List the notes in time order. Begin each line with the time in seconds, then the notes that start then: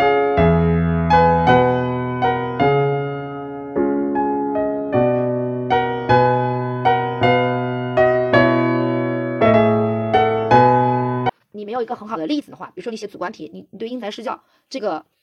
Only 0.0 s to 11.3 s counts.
Already playing: C#3 F4 C#5
0.00 G#4 F5
0.37 E2 G#4 E5
1.10 B4 G#5
1.47 B2 B4 F#5
2.22 A#4 F#5
2.60 C#3 G#4 F5
3.76 G#3 C#4 F4
4.15 G#5
4.55 D#5
4.93 B2 F#4 D5
5.70 A#4 F#5
6.09 B2 B4 G#5
6.85 A#4 F#5
7.21 B2 B4 F5
7.97 F#4 D#5
8.33 B2 E4 C#5
9.41 A2 A4 E5
9.45 D#5
9.54 G#4 E5
10.14 A4 F#5
10.51 B2 B4 G#5
11.26 A#4 F#5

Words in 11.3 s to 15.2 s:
你没有一个很好的例子的话，比如说你写主观题，你你对因材施教这个